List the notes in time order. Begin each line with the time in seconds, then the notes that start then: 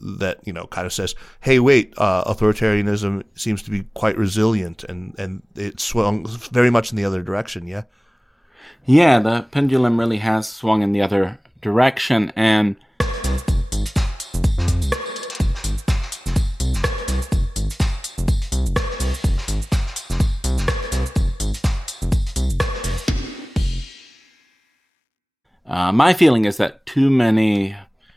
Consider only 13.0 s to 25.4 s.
13.00 kick, cross-stick, snare, tambourine, shaker
13.13 closed hi-hat
13.24 C2, snare, open hi-hat, tambourine, shaker
13.38 shaker
13.48 F1, kick, tambourine, shaker
13.72 G#1, open hi-hat, tambourine
13.85 closed hi-hat, shaker
13.96 kick, snare, tambourine, shaker
14.20 open hi-hat, tambourine, shaker
14.34 F1, shaker
14.44 kick, tambourine, shaker
14.58 F2, snare
14.68 kick, open hi-hat, tambourine, shaker
14.82 C2, tambourine, shaker
14.92 cross-stick, snare, shaker
15.06 tambourine
15.16 closed hi-hat, tambourine
15.23 closed hi-hat
15.30 snare, closed hi-hat
15.35 closed hi-hat
15.40 F1, kick, tambourine, shaker
15.55 snare
15.64 G#1, open hi-hat, tambourine
15.78 shaker
15.88 kick, snare, tambourine, shaker
16.02 snare
16.12 open hi-hat, tambourine, shaker
16.26 F1, snare, shaker
16.36 kick, tambourine, shaker
16.60 C2, open hi-hat, tambourine
16.74 F1, snare, shaker
16.84 kick, cross-stick, snare, tambourine, shaker
16.98 closed hi-hat
17.08 C2, snare, open hi-hat, tambourine, shaker
17.22 shaker
17.32 F1, kick, tambourine, shaker
17.56 G#1, open hi-hat, tambourine
17.70 closed hi-hat, shaker
17.80 kick, snare, tambourine, shaker
18.04 open hi-hat, tambourine, shaker
18.18 F1, shaker
18.28 kick, tambourine, shaker
18.41 closed hi-hat
18.52 C2, open hi-hat, tambourine
18.66 F1, shaker
18.76 kick, cross-stick, snare, tambourine, shaker
18.90 snare
19.00 C2, open hi-hat, shaker
19.14 shaker
19.24 F1, kick, tambourine, shaker
19.38 snare
19.48 G#1, open hi-hat, tambourine
19.62 shaker
19.72 kick, snare, tambourine, shaker
19.87 snare
19.96 open hi-hat, tambourine, shaker
20.10 F1, snare, shaker
20.20 kick, tambourine, shaker
20.44 C2, open hi-hat, tambourine
20.58 F1, snare, shaker
20.68 kick, cross-stick, snare, tambourine, shaker
20.82 closed hi-hat
20.92 C2, snare, open hi-hat, tambourine, shaker
21.06 shaker
21.15 F1, kick, tambourine, shaker
21.40 G#1, open hi-hat, tambourine
21.54 closed hi-hat, shaker
21.64 kick, snare, tambourine, shaker
21.88 open hi-hat, tambourine, shaker
22.02 F1, shaker
22.12 kick, tambourine, shaker
22.26 closed hi-hat
22.36 C2, open hi-hat, tambourine, shaker
22.50 F1, shaker
22.60 kick, cross-stick, snare, tambourine, shaker
22.74 snare
22.84 F1, open hi-hat, shaker
22.98 shaker
23.08 F1, kick, snare
23.56 F1, kick, crash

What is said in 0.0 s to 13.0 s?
that, you know, kind of says, hey, wait, uh, authoritarianism seems to be quite resilient, and, and it swung very much in the other direction, yeah? Yeah, the pendulum really has swung in the other direction, and